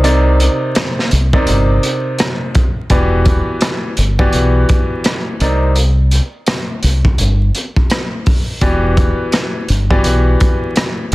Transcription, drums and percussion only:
0.04 closed hi-hat
0.40 closed hi-hat
0.75 cross-stick, snare, closed hi-hat
0.99 snare
1.11 closed hi-hat
1.33 kick
1.47 closed hi-hat
1.83 closed hi-hat
2.18 cross-stick, snare, closed hi-hat
2.55 kick, closed hi-hat
2.90 kick, closed hi-hat
3.25 kick, closed hi-hat
3.61 cross-stick, snare, closed hi-hat
3.97 closed hi-hat
4.19 kick
4.32 closed hi-hat
4.69 kick, closed hi-hat
5.04 cross-stick, snare, closed hi-hat
5.40 closed hi-hat
5.76 closed hi-hat
6.11 closed hi-hat
6.46 cross-stick, snare, closed hi-hat
6.83 closed hi-hat
7.05 kick
7.18 closed hi-hat
7.55 closed hi-hat
7.76 kick
7.90 cross-stick, snare, closed hi-hat
8.26 kick, open hi-hat
8.61 kick, closed hi-hat
8.97 kick, closed hi-hat
9.32 cross-stick, snare, closed hi-hat
9.68 closed hi-hat
9.91 kick
10.04 closed hi-hat
10.40 kick, closed hi-hat
10.76 cross-stick, snare, closed hi-hat

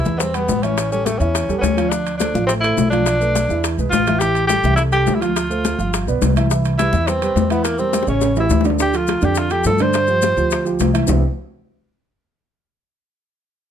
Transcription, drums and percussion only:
0.05 high bongo, high conga, maracas
0.20 high bongo, high timbale, maracas
0.34 high bongo, high conga, high timbale, maracas
0.49 high bongo, low bongo, high conga, low timbale, maracas
0.63 high bongo, high conga, high timbale, maracas
0.78 high bongo, high timbale, maracas
0.92 high conga, maracas
1.06 high bongo, high conga, high timbale, low timbale, maracas
1.21 high bongo, maracas
1.35 high bongo, high conga, high timbale, maracas
1.49 high bongo, high conga, maracas
1.63 high bongo, low bongo, high conga, high timbale, low timbale, maracas
1.77 high bongo, high conga, high timbale, maracas
1.91 high bongo, high conga, maracas
2.07 high conga, high timbale, maracas
2.20 high bongo, high conga, high timbale, low timbale, maracas
2.35 high bongo, high conga, maracas
2.49 high bongo, high conga, high timbale, maracas
2.63 high bongo, high conga, high timbale, maracas
2.78 high bongo, low bongo, high conga, low timbale, maracas
2.92 high bongo, high conga, high timbale, maracas
3.06 high bongo, high conga, high timbale, maracas
3.21 high conga, maracas
3.35 high bongo, high conga, high timbale, low timbale, maracas
3.50 high bongo, maracas
3.64 high bongo, high conga, high timbale, maracas
3.79 high bongo, high conga, maracas
3.92 high bongo, low bongo, high conga, high timbale, low timbale, maracas
4.07 high bongo, high conga, high timbale, maracas
4.21 high bongo, high conga, maracas
4.35 high conga, high timbale, maracas
4.49 high bongo, high conga, high timbale, low timbale, maracas
4.63 high bongo, high conga, maracas
4.77 high bongo, high timbale, maracas
4.92 high bongo, high conga, high timbale, maracas
5.07 high bongo, low bongo, high conga, low timbale, maracas
5.21 high bongo, high conga, high timbale, maracas
5.36 high bongo, high timbale, maracas
5.51 high conga, maracas
5.65 high bongo, high conga, high timbale, low timbale, maracas
5.79 high bongo, high conga, maracas
5.94 high bongo, high conga, high timbale, maracas
6.07 high bongo, high conga, maracas
6.22 high bongo, low bongo, high conga, high timbale, low timbale, maracas
6.36 high bongo, high conga, high timbale, maracas
6.51 high bongo, maracas
6.65 high conga, high timbale, maracas
6.79 high bongo, high conga, high timbale, low timbale, maracas
6.93 high bongo, high conga, maracas
7.07 high bongo, high timbale, maracas
7.22 high bongo, high conga, high timbale, maracas
7.36 high bongo, low bongo, high conga, low timbale, maracas
7.50 high bongo, high conga, high timbale, maracas
7.65 high bongo, high timbale, maracas
7.78 high conga, maracas
7.93 high bongo, high conga, high timbale, low timbale, maracas
8.03 high bongo
8.07 high conga, maracas
8.21 high bongo, high conga, high timbale, maracas
8.36 high conga, low timbale, maracas
8.50 low bongo, high conga, low timbale, maracas
8.61 low bongo, maracas
8.65 high conga, low timbale
8.70 low bongo
8.79 high bongo, maracas
8.93 high conga, high timbale, maracas
9.07 high bongo, high conga, high timbale, low timbale, maracas
9.21 high bongo, high conga, maracas
9.35 high bongo, high conga, high timbale, maracas
9.50 high bongo, high conga, high timbale, maracas
9.64 high bongo, low bongo, high conga, low timbale, maracas
9.78 high bongo, high conga, high timbale, maracas
9.93 high bongo, high conga, high timbale, maracas
10.07 high conga, maracas
10.22 high bongo, high conga, high timbale, low timbale, maracas
10.37 high bongo, high conga, maracas
10.51 high bongo, high conga, high timbale, maracas
10.66 high bongo, high conga, maracas
10.79 high bongo, low bongo, high conga, high timbale, low timbale, maracas
10.95 high bongo, high conga, high timbale, maracas
11.07 low bongo, low conga, low timbale, maracas

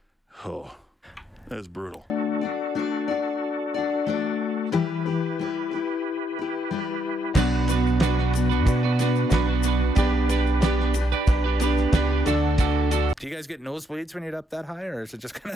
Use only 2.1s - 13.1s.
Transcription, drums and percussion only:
7.35 kick, crash, shaker
7.68 ride, shaker
7.87 shaker
8.00 snare, ride, shaker
8.18 snare
8.33 ride, shaker
8.51 shaker
8.66 kick, ride, shaker
8.99 snare, ride, shaker
9.16 shaker
9.31 kick, snare, ride, shaker
9.63 ride, shaker
9.96 kick, ride, shaker
10.29 ride, shaker
10.47 shaker
10.62 snare, ride, shaker
10.80 snare
10.94 ride, shaker
11.12 shaker
11.27 kick, ride, shaker
11.60 ride, shaker
11.77 snare, shaker
11.93 kick, snare, ride, shaker
12.26 ride, shaker
12.58 kick, ride, shaker
12.91 ride, shaker
13.09 shaker

